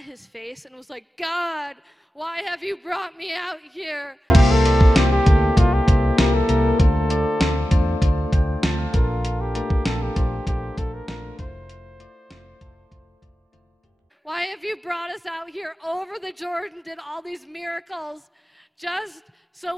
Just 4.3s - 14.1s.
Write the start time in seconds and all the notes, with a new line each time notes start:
4.34 C2 C3 A#3 E4 G4 C5, kick, closed hi-hat, crash
4.51 A4
4.65 A#3 E4 G4 D5, closed hi-hat
4.81 kick
4.95 C2 A#3 E4 G4 C5, snare, closed hi-hat
5.12 G4
5.26 D2 A#3 E4 G4 A4, kick, closed hi-hat
5.56 C2 A#3 E4 F4 G4 D5, kick, closed hi-hat
5.73 G4
5.87 C2 A#3 E4 G4 C5, kick, closed hi-hat
6.18 C2 A#3 E4 G4 A#4, snare, closed hi-hat
6.34 A4
6.48 C2 A#3 E4 G4 A#4, closed hi-hat
6.79 D2 D3 A3 D4 F4 A4 C5, kick, closed hi-hat
7.10 A3 D4 F4 D5, closed hi-hat
7.40 D2 A3 D4 F4 C5, snare, closed hi-hat
7.71 E2 A3 D4 F4 C5, kick, closed hi-hat
8.02 D2 A3 D4 F4 C5, kick, closed hi-hat
8.33 D2 G5, kick, closed hi-hat
8.63 D2 A5, snare, closed hi-hat
8.79 F5
8.93 A#1 A#2 D4 F4 A4 A#4, kick, closed hi-hat
9.25 closed hi-hat
9.41 G4
9.55 A3 D4 F4 A#4, closed hi-hat
9.70 kick
9.85 A#1 A3 D4 F4 A4, snare, closed hi-hat
10.02 G4
10.16 A#1 A3 D4 F4 C5, kick, closed hi-hat
10.47 A#1 A3 D4 F4 G4 C5, kick, closed hi-hat
10.77 A#1 A3 D4 F4 A4, kick, closed hi-hat
10.94 A#4
11.08 A#1 A3 D4 F4 A#4, snare, closed hi-hat
11.38 F1 A3 E4 F4 C5, kick, closed hi-hat
11.69 closed hi-hat
11.99 A3 E4 F4 D5, closed hi-hat
12.30 F1 A3 E4 F4 C5, snare, closed hi-hat
12.61 F1 A3 E4 F4 A4, kick, closed hi-hat
12.91 F1 A3 E4 F4 C5, kick, closed hi-hat
13.22 F1 A3 E4 F4 D5, kick, closed hi-hat
13.52 F1 A3 E4 F4 C5, closed hi-hat, high tom
13.83 F1 A3 E4 F4 G4, closed hi-hat, mid tom
13.99 floor tom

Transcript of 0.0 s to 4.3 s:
his face and was like, God, why have you brought me out here?